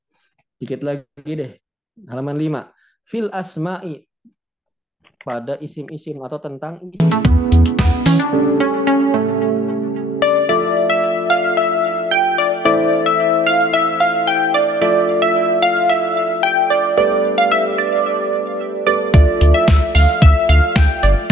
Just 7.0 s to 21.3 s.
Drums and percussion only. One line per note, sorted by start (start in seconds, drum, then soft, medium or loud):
7.11 closed hi-hat medium
7.25 kick loud
7.25 closed hi-hat medium
7.52 closed hi-hat medium
7.66 closed hi-hat soft
7.79 kick loud
7.79 snare loud
7.79 closed hi-hat medium
8.06 open hi-hat medium
8.20 closed hi-hat soft
19.14 kick loud
19.14 closed hi-hat medium
19.41 closed hi-hat medium
19.68 kick loud
19.68 snare loud
19.68 closed hi-hat medium
19.95 open hi-hat medium
20.22 kick loud
20.22 closed hi-hat medium
20.49 closed hi-hat medium
20.76 kick loud
20.76 snare loud
20.76 closed hi-hat medium
21.03 closed hi-hat medium